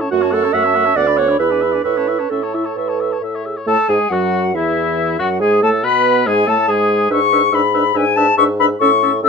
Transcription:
0.00 C#4 C#5 A5
0.11 F#2 A3 F#4 F#5 C#6
0.22 C#4 C#5 A5
0.31 A3 A4 F#5 C#6
0.43 C#4 C#5 A5
0.53 F#2 A3 E5 F#5 C#6
0.64 C#4 C#5 A5
0.75 A3 F#5 C#6
0.85 C#4 C#5 A5
0.96 D2 B3 D5 F#5 D6
1.07 D4 D5 B5
1.17 B3 C#5 F#5 D6
1.29 D4 D5 B5
1.39 E2 E4 B4 E5 B5
1.50 D4 D5 G#5
1.61 E4 E5 B5
1.72 D4 D5 G#5
1.84 A2 E4 B4 E5 C#6
1.97 C#4 C#5 A5
2.07 E4 E5 C#6
2.19 C#4 C#5 A5
2.30 A2 C#4 A4 E5 C#6
2.43 C#5 A5
2.53 E4 E5 C#6
2.64 C#5 A5
2.76 A2 B4 E5 C#6
2.88 C#5 A5
3.00 E5 C#6
3.11 C#5 A5
3.20 A2 A4 E5
3.35 C#5
3.45 G#4 E5
3.56 C#5
3.66 A2 A3 A4 A5
3.89 G#2 G#3 G#4 G#5
4.09 F#2 F#3 F#4 F#5
4.55 E2 E3 E4 E5
5.19 F#2 F#3 F#4 F#5
5.40 G#2 G#3 G#4 G#5
5.62 A2 A3 A4 A5
5.83 B2 B3 B4 B5
6.26 G#2 G#3 G#4 G#5
6.47 A2 A3 A4 A5
6.68 G#2 G#3 G#4 G#5
7.10 G#2 D4 B4 E5 C#6
7.32 D4 B4 E5
7.52 G#2 D4 B4 E5 B5
7.74 D4 B4 E5
7.94 G#2 D4 B4 E5 G#5
8.16 D4 B4 E5 A5
8.37 G#2 D4 B4 E5 C#6
8.59 D4 B4 E5 B5
8.80 A2 C#4 A4 E5 C#6
9.03 C#4 A4 E5
9.22 A2 C#4 A4 E5 E6

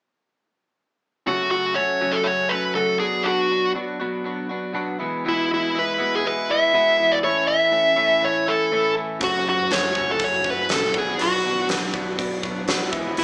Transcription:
1.27 F#2 C#3 F#3 A3 C#4 F#4
1.51 F#3 A3 C#4 F#4
1.75 F#3 A3 C#4 F#4 C#5
2.01 F#2 C#3 F#3 A3 C#4 F#4
2.12 A4
2.24 F#3 A3 C#4 F#4 C#5
2.49 F#3 A3 C#4 F#4 B4
2.75 F#2 C#3 F#3 A3 C#4 F#4 A4
2.98 B2 F#3 B3 D4 F#4 G#4
3.24 B2 F#3 B3 D4 F#4
3.50 B3 D4 F#4
3.75 F#3 B3 D4 F#4
4.00 B2 F#3 B3 D4 F#4
4.24 F#3 B3 D4 F#4
4.49 B3 D4 F#4
4.73 B2 F#3 B3 D4 F#4
4.99 E2 B2 E3 G#3 B3 E4
5.24 E2 B2 E3 G#3 B3 E4
5.28 E4
5.49 E3 G#3 B3 E4
5.54 E4
5.73 E3 G#3 B3 E4
5.79 B4
5.98 E2 B2 E3 G#3 B3 E4
6.15 G#4
6.24 E3 G#3 B3 E4 B4
6.49 E3 G#3 B3 E4 E5
6.73 E2 B2 E3 G#3 B3 E4
6.98 E3 G#3 B3 E4
7.12 D5
7.23 A2 E3 A3 C#4 E4 C#5
7.47 A3 C#4 E4 E5
7.71 E3 A3 C#4 E4
7.96 A2 E3 A3 C#4 E4
8.21 E3 A3 C#4 E4 C#5
8.46 A3 C#4 E4 A4
8.72 A2 E3 A3 C#4 E4
8.96 A3 C#4 E4
9.20 F#1 F#2 C#3 F#3 A3 C#4 F#4, kick, open hi-hat
9.45 F#1 F#3 A3 C#4 F#4
9.49 F#4
9.70 F#1 F#3 A3 C#4 F#4 C#5, snare, open hi-hat
9.95 F#1 F#2 C#3 F#3 A3 C#4 F#4, kick
10.11 A4
10.19 F#1 F#3 A3 C#4 F#4, kick, open hi-hat
10.24 C#5
10.44 F#1 F#3 A3 C#4 F#4, kick
10.50 B4
10.69 A#1 F#2 C#3 F#3 A3 C#4 F#4, snare, open hi-hat
10.73 A4
10.94 B1 B2 F#3 B3 D4 F#4, kick
10.98 G#4
11.18 B1 B2 F#3 B3 D4 F#4, open hi-hat
11.44 B1 B3 D4 F#4
11.68 B1 F#3 B3 D4 F#4, snare, open hi-hat
11.93 B1 B2 F#3 B3 D4 F#4, kick
12.17 B2 F#3 B3 D4 F#4, kick, open hi-hat
12.43 B1 B3 D4 F#4, kick
12.68 B1 B2 F#3 B3 D4 F#4, snare, open hi-hat
12.91 E1 E2 B2 E3 G#3 B3 E4, kick
13.17 E1 E2 B2 E3 G#3 B3 E4, open hi-hat

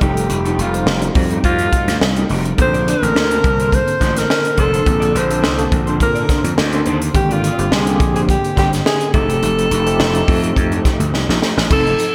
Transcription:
0.01 F1 G3 A3 D#4 F4 G4 A4, kick, closed hi-hat
0.17 A3 D#4 G4, closed hi-hat
0.29 F1, muted clean electric guitar stroke, closed hi-hat
0.45 A3 D#4 A4, closed hi-hat
0.58 F1 A3 D#4 F4 G4, closed hi-hat
0.73 G3 D#4 F4 C5, muted clean electric guitar stroke, closed hi-hat
0.86 F1 A3 D#4 G4, snare
1.01 G3 D#4 F4 F#4, muted clean electric guitar stroke, closed hi-hat
1.09 G4
1.15 F2, muted clean electric guitar stroke, kick, open hi-hat
1.31 A3 D#4 G4, closed hi-hat
1.44 F2 F4, muted clean electric guitar stroke, kick, closed hi-hat
1.59 A3 D#4 A4, closed hi-hat
1.73 A3 D#4 G4, kick, closed hi-hat
1.88 D2, muted clean electric guitar stroke, snare, closed hi-hat
2.01 C2, muted clean electric guitar stroke, snare
2.16 A3 D#4 G4, closed hi-hat
2.29 F1 A3 D#4 G4, open hi-hat
2.45 muted clean electric guitar stroke, closed hi-hat
2.57 A#1 D3 A#3 C4 A4 C5, muted clean electric guitar stroke, kick, closed hi-hat
2.73 D4 A4 D5, closed hi-hat
2.87 D4 A4 A#4 D5, closed hi-hat
3.02 A1 D3 A#3 C4 A4, muted clean electric guitar stroke, closed hi-hat
3.15 D2 D4 A4 C5, snare
3.30 D3 A#3 C4 A5, muted clean electric guitar stroke, closed hi-hat
3.43 C2, muted clean electric guitar stroke, kick, closed hi-hat
3.59 D4 A4 C5, closed hi-hat
3.72 C5, muted clean electric guitar stroke, kick, closed hi-hat
3.88 muted clean electric guitar stroke, closed hi-hat
4.00 A1 D4 A4 C5, kick, snare, closed hi-hat
4.16 A#4, muted clean electric guitar stroke, snare, closed hi-hat
4.29 muted clean electric guitar stroke, snare
4.44 muted clean electric guitar stroke, closed hi-hat
4.57 F1 D4 A4 C5, kick, closed hi-hat
4.72 D4 A4 C5, closed hi-hat
4.86 A#1 D3 A#3 C4 A4, muted clean electric guitar stroke, kick, closed hi-hat
5.00 D4 A4 D5, closed hi-hat
5.14 A#1 D4 A4 C5, closed hi-hat
5.29 D3 A#3 C4 A4, muted clean electric guitar stroke, closed hi-hat
5.42 C2 D4 A4 C5, snare
5.58 D3 A#3 C4 A5, muted clean electric guitar stroke, closed hi-hat
5.71 A#1, muted clean electric guitar stroke, kick, closed hi-hat
5.86 D4 A4 C5, closed hi-hat
6.00 A#2 A#4, muted clean electric guitar stroke, kick, closed hi-hat
6.15 D4 A4 D5, closed hi-hat
6.28 D4 A4 C5, kick, snare, closed hi-hat
6.44 F2, muted clean electric guitar stroke, closed hi-hat
6.57 D2, muted clean electric guitar stroke, snare
6.72 D4 A4 C5, closed hi-hat
6.85 D#2 D4 A4 C5, closed hi-hat
7.01 muted clean electric guitar stroke, closed hi-hat
7.14 G#1 D3 A#3 C4 G4, muted clean electric guitar stroke, kick, closed hi-hat
7.29 D4 F4 G4 D5, closed hi-hat
7.42 D4 G4 D5, closed hi-hat
7.57 G1 D3 A#3 C4 G4, muted clean electric guitar stroke, closed hi-hat
7.71 C2 D4 G4 G#4 C5, snare
7.86 D3 A#3 C4 G4, muted clean electric guitar stroke, closed hi-hat
7.99 A#1, muted clean electric guitar stroke, kick, closed hi-hat
8.14 D4 G4 G#4 C5, closed hi-hat
8.27 G4, muted clean electric guitar stroke, kick, closed hi-hat
8.43 muted clean electric guitar stroke, closed hi-hat
8.55 G1 D4 G4 C5, kick, snare, closed hi-hat
8.72 muted clean electric guitar stroke, snare, closed hi-hat
8.85 G#4, muted clean electric guitar stroke, snare
9.00 muted clean electric guitar stroke, closed hi-hat
9.13 F1 F3 A3 D#4 G4 A4, kick, closed hi-hat
9.28 A3 D#4 G4, closed hi-hat
9.42 F1, muted clean electric guitar stroke, closed hi-hat
9.57 A3 D#4 A4, closed hi-hat
9.70 F1 A3 D#4 G4, closed hi-hat
9.86 F3 A3 D#4 G4, muted clean electric guitar stroke, closed hi-hat
9.99 F1 A3 D#4 G4, snare
10.14 F3 A3 D#4 F4, muted clean electric guitar stroke, closed hi-hat
10.28 F2, muted clean electric guitar stroke, kick, open hi-hat
10.43 A3 D#4 G4, closed hi-hat
10.56 F2, muted clean electric guitar stroke, kick, closed hi-hat
10.71 A3 D#4 A4, closed hi-hat
10.84 A3 D#4 G4, kick, snare, closed hi-hat
11.00 D2, muted clean electric guitar stroke, closed hi-hat
11.13 C2, muted clean electric guitar stroke, snare
11.28 A#1 A3 D#4 G4, snare
11.41 A3 D#4 G4, snare
11.57 A1, muted clean electric guitar stroke, snare
11.70 F1 F3 C4 D#4 A4, kick, crash, tambourine
11.85 muted clean electric guitar stroke, closed hi-hat
11.98 muted clean electric guitar stroke, closed hi-hat, tambourine

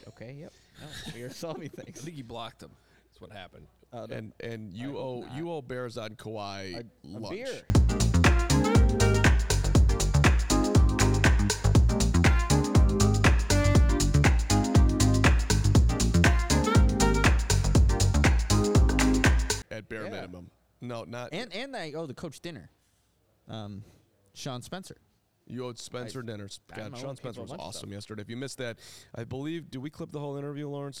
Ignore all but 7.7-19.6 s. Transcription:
7.75 kick, closed hi-hat, shaker
7.89 G#3 A#3 C4 D4 G4, closed hi-hat, shaker
7.99 A#1, open hi-hat, shaker
8.14 F2, closed hi-hat, shaker
8.25 F4, kick, clap, closed hi-hat, shaker
8.39 closed hi-hat, shaker
8.49 D2 G#3 A#3 C4 D4 G#4, open hi-hat, shaker
8.64 A#4, closed hi-hat, shaker
8.74 G#1 G#3 A#3 C4 D#4 G4, kick, closed hi-hat, shaker
8.89 closed hi-hat
8.99 G#1 G#3 A#3 C4 D#4 G4 A#4, open hi-hat, shaker
9.14 A#4, closed hi-hat, shaker
9.25 kick, clap, closed hi-hat, shaker
9.39 closed hi-hat, shaker
9.50 G1, cross-stick, open hi-hat, shaker
9.64 G1, closed hi-hat, shaker
9.75 G1, kick, closed hi-hat, shaker
9.89 G3 A#3 D4 F4 G4, closed hi-hat, shaker
10.00 G1, open hi-hat, shaker
10.14 D2, closed hi-hat, shaker
10.25 kick, clap, closed hi-hat, shaker
10.39 closed hi-hat, shaker
10.50 G#1 G#3 C4 D#4 F4 G#4, open hi-hat, shaker
10.64 closed hi-hat, shaker
10.75 G#1 G#3 C4 D#4 F4 G4, kick, closed hi-hat, shaker
10.89 closed hi-hat
10.99 G#1 G#3 C4 D#4 F4 G4, clap, open hi-hat, shaker
11.14 closed hi-hat, shaker
11.25 kick, clap, closed hi-hat, shaker
11.39 G#2, closed hi-hat, shaker
11.50 G#1, cross-stick, open hi-hat, shaker
11.64 G#1, closed hi-hat, shaker
11.75 A#1, kick, closed hi-hat, shaker
11.89 G#3 A#3 C4 D4 G4, closed hi-hat, shaker
12.00 A#1, open hi-hat, shaker
12.14 F2, closed hi-hat, shaker
12.25 F4, kick, clap, closed hi-hat, shaker
12.39 closed hi-hat, shaker
12.50 D2 G#3 A#3 C4 D4 G#4, open hi-hat, shaker
12.64 closed hi-hat, shaker
12.74 G#1 G#3 A#3 C4 D#4 G4, kick, closed hi-hat, shaker
12.89 closed hi-hat
13.00 G#1 G#3 A#3 C4 D#4 G4, open hi-hat, shaker
13.14 closed hi-hat, shaker
13.25 kick, clap, closed hi-hat, shaker
13.39 closed hi-hat, shaker
13.50 G1 D4, cross-stick, open hi-hat, shaker
13.64 G1, closed hi-hat, shaker
13.75 G1, kick, closed hi-hat, shaker
13.89 G3 A#3 D4 F4 G4, closed hi-hat, shaker
14.00 G1, open hi-hat, shaker
14.14 D2, closed hi-hat, shaker
14.25 kick, clap, closed hi-hat, shaker
14.39 closed hi-hat, shaker
14.49 G#1 G#3 C4 D#4 F4 G#4, open hi-hat, shaker
14.64 closed hi-hat, shaker
14.74 G#1 G#3 C4 D#4 F4 G4, kick, closed hi-hat, shaker
14.89 closed hi-hat
15.00 G#1 G#3 C4 D#4 F4 G4, open hi-hat, shaker
15.14 closed hi-hat, shaker
15.25 kick, clap, closed hi-hat, shaker
15.39 closed hi-hat, shaker
15.50 G#1, cross-stick, open hi-hat, shaker
15.64 G#1, closed hi-hat, shaker
15.75 A#1, kick, closed hi-hat, shaker
15.89 G#3 A#3 C4 D4 G4, closed hi-hat, shaker
16.00 A#1, open hi-hat, shaker
16.14 F2, closed hi-hat, shaker
16.25 F4, kick, clap, closed hi-hat, shaker
16.39 closed hi-hat, shaker
16.50 D2 G#3 A#3 C4 D4 G#4, open hi-hat, shaker
16.64 A#4, closed hi-hat, shaker
16.75 G#1 G#3 A#3 C4 D#4 G4, kick, closed hi-hat, shaker
16.89 closed hi-hat
17.00 G#1 G#3 A#3 C4 D#4 G4 A#4, open hi-hat, shaker
17.14 A#4, closed hi-hat, shaker
17.25 kick, clap, closed hi-hat, shaker
17.39 closed hi-hat, shaker
17.50 G1, cross-stick, open hi-hat, shaker
17.64 G1, closed hi-hat, shaker
17.75 G1, kick, closed hi-hat, shaker
17.89 G3 A#3 D4 F4 G4, closed hi-hat, shaker
18.00 G1, open hi-hat, shaker
18.14 D2, closed hi-hat, shaker
18.25 kick, clap, closed hi-hat, shaker
18.39 closed hi-hat, shaker
18.50 G#1 G#3 C4 D#4 F4 G#4, open hi-hat, shaker
18.64 closed hi-hat, shaker
18.75 G#1 G#3 C4 D#4 F4 G4, kick, closed hi-hat, shaker
18.89 G#1, cross-stick, closed hi-hat, shaker
19.00 G#3 C4 D#4 F4 G4, clap, open hi-hat, shaker
19.14 closed hi-hat, shaker
19.25 kick, clap, closed hi-hat, shaker
19.39 closed hi-hat, shaker
19.50 G#1, cross-stick, open hi-hat, shaker

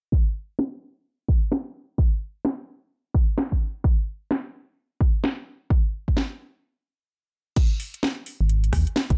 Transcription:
0.12 kick
0.59 snare
1.29 kick
1.52 snare
1.98 kick
2.45 snare
3.15 kick
3.38 snare
3.52 kick
3.84 kick
4.31 snare
5.01 kick
5.24 snare
5.70 kick
6.08 kick
6.17 snare
7.56 kick, closed hi-hat, crash
7.80 open hi-hat
7.94 closed hi-hat
8.03 snare
8.26 open hi-hat
8.41 G#1
8.49 closed hi-hat
8.64 closed hi-hat
8.73 D#2, kick, cross-stick, open hi-hat
8.87 closed hi-hat
8.96 snare
9.10 G#1, kick, closed hi-hat

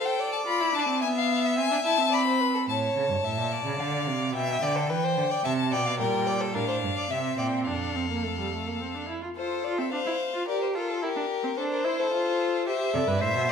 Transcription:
Already playing: A4 C5
0.05 G5
0.19 D5
0.32 A5
0.47 F4 B5
0.60 E4
0.75 D4 A5
0.88 C4
1.02 B3 E5 G#5
1.16 F5
1.45 E5
1.57 C4 G#5
1.71 D4
1.85 E4 A5
1.98 C4
2.12 D5 B5
2.26 C5
2.41 B4
2.55 A4
2.68 A2 C#5 A5
2.96 C#3
3.10 G2
3.24 A2 E5
3.38 A#2
3.52 D5
3.65 C#3
3.79 D3 F5
4.07 C3
4.34 B2 E5 G5
4.62 D3 D5
4.76 A4
4.89 E3 B4 G5
5.04 C5
5.17 D3
5.31 D5
5.44 C3 E5 A5
5.71 B2 D5 G5
5.86 F5
5.99 A#2 G3 A#4 G5
6.26 D5
6.41 A4
6.54 A2 D4 A#4 F5
6.68 C5
6.83 G2
6.96 D5
7.10 C3 C4 E5
7.38 A#2 D5 G5
7.67 F2 D4 A4 F5
7.95 C4
8.10 A#3
8.25 A3
8.39 G3
8.54 A3
8.67 A#3
8.80 C4
8.95 D4
9.09 E4
9.23 F4
9.36 F4 A4 C5
9.64 F4 D5
9.78 C4 E5
9.92 D4 C5 F5
10.06 E4
10.33 F4
10.48 G4 A#4 D5
10.62 C5
10.75 F4 A4 A#4
10.90 A4
11.02 E4 G4 A#4
11.16 D4
11.43 C4
11.57 D4 A4 C5
11.71 A#4
11.84 E4 C5
11.99 A4
12.11 F4
12.66 G4 C5 E5
12.94 C3 A4 D5
13.08 G2 B4
13.21 A2 C5 E5
13.35 B2

